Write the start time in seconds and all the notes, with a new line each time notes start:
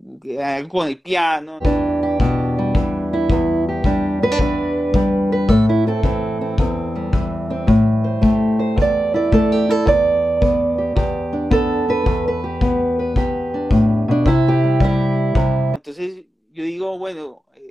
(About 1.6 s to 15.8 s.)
Already playing: E2 G3 G4
1.65 E3 D4, kick
2.03 G4
2.20 B2 D4, kick
2.58 G3
2.75 E3, kick
3.13 E4
3.30 E2, kick
3.69 G4
3.84 G3 D4, kick
4.22 B3 B4
4.32 D4
4.39 E2 D4, kick
4.94 G3, kick
5.32 B4
5.48 A2 A4, kick
5.69 E4
5.87 C4 A4
6.03 E3 C4, kick
6.41 C4
6.58 E2 C4, kick
6.95 G3
7.13 E3, kick
7.50 C4
7.67 A2, kick
8.04 C5
8.21 A3 G4, kick
8.59 C5
8.76 E2, kick
8.82 D5
9.14 E4 D5
9.32 A3 A4, kick
9.52 G4
9.69 E4 A4
9.86 E2 D5, kick
10.41 B3, kick
10.78 G4
10.96 E2 G4, kick
11.33 D4
11.50 B3 A4, kick
11.89 D4 B4
12.06 E2, kick
12.28 B4
12.44 G4
12.61 B3, kick
12.99 B4
13.16 E2 G4, kick
13.54 D4
13.71 A2, kick
14.08 B2 D4
14.26 C3 E4, kick
14.48 G4
14.64 G3
14.80 G3 E4, kick
15.35 C3 G3, kick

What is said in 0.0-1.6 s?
eh, algo con el piano.